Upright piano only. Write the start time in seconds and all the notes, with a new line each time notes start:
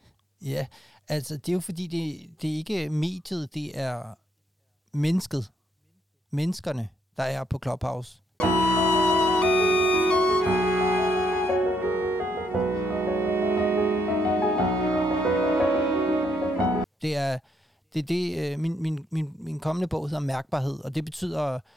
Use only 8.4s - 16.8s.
8.43 B1
8.59 F#4
8.77 E5
8.93 D#5
9.10 E5
9.27 F#5
9.43 E5
9.60 G#4
9.76 F#4
9.94 E4
10.12 E5
10.29 G#4
10.46 B1
10.63 G#4
10.81 F#5
10.99 E5
11.15 F#5
11.33 G#5
11.48 C#5 F#5
11.66 A#4
11.84 G#4
12.02 F#4
12.20 F#5
12.37 A#4
12.54 B1 B4
12.72 F#4
12.90 D#5
13.07 C#5
13.25 D#5
13.42 E5
13.57 D#5
13.77 G#4
13.94 F#4
14.08 D#4 E5
14.25 D#5 F#5
14.42 G#4 G#5
14.58 B1 F#5
14.76 F#4
14.94 D#5
15.11 C#5
15.25 B4 D#5
15.43 E5
15.60 C#5 D#5
15.75 C#5
15.93 F#4
16.09 D#4
16.25 D#5
16.42 C#5
16.58 B1 F#5
16.75 G#4